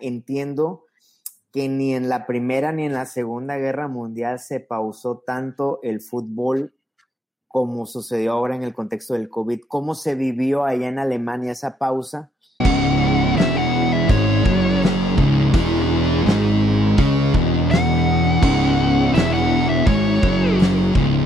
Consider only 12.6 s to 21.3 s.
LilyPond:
<<
  \new Staff \with { instrumentName = "Lead electric guitar" } { \time 4/4 \key cis \minor \tempo 4 = 83 fis''4 e''16 fis''8 e''16 cis''4 r4 | r2. fis''4~ | fis''4 e''16 fis''8 e''16 cis''4 r4 | }
  \new Staff \with { instrumentName = "String machine" } { \time 4/4 \key cis \minor <cis' gis' dis''>1~ | <cis' gis' dis''>1~ | <cis' gis' dis''>1 | }
  \new Staff \with { instrumentName = "Distorted electric guitar" } { \clef bass \time 4/4 \key cis \minor <cis, cis>4 <e, e>4 <gis, gis>8 <fis, fis>4 <cis, cis>8 | <e, e>4 <gis, gis>4 <cis cis'>8 <e, e>4. | <cis, cis>4 <e, e>4 <gis, gis>8 <fis, fis>4 <cis, cis>8 | }
  \new Staff \with { instrumentName = "Distorted electric guitar" } { \clef bass \time 4/4 \key cis \minor <cis, cis>4 <e, e>4 <gis, gis>8 <fis, fis>4 <cis, cis>8 | <e, e>4 <gis, gis>4 <cis cis'>8 <e, e>4. | <cis, cis>4 <e, e>4 <gis, gis>8 <fis, fis>4 <cis, cis>8 | }
  \new Staff \with { instrumentName = "Fingered electric bass" } { \clef bass \time 4/4 \key cis \minor cis,,4 e,,4 gis,,8 fis,,4 cis,,8 | e,,4 gis,,4 cis,8 e,,4. | cis,,4 e,,4 gis,,8 fis,,4 cis,,8 | }
  \new DrumStaff \with { instrumentName = "Drums" } \drummode { \time 4/4 <cymc bd>4 <hho sn>4 <hho bd>8 bd8 <hho sn>8 bd8 | <hho bd>4 <hho sn>4 <hho bd>8 bd8 <hho sn>4 | <cymc bd>4 <hho sn>4 <hho bd>8 bd8 <hho sn>8 bd8 | }
>>